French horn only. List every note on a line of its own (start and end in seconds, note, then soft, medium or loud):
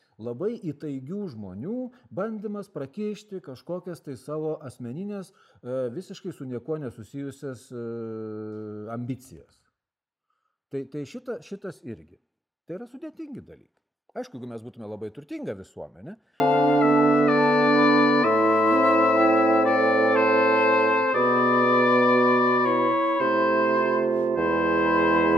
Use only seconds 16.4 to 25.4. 16.40 16.81 C4 medium
16.82 18.27 B3 medium
18.25 18.73 A3 medium
18.72 21.15 C4 medium
21.15 21.64 B3 medium
21.66 22.88 B3 medium
23.22 24.33 A3 soft
24.37 25.38 G#3 soft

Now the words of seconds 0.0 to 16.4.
labai įtaigių žmonių bandymas prakišti kažkokias tai savo asmeninės, e, visiškai su niekuo nesusijusias e, ambicijas. Tai, tai šita, šitas irgi. Tai yra sudėtingi dalykai. Aišku, jeigu mes būtume labai turtinga visuomenė,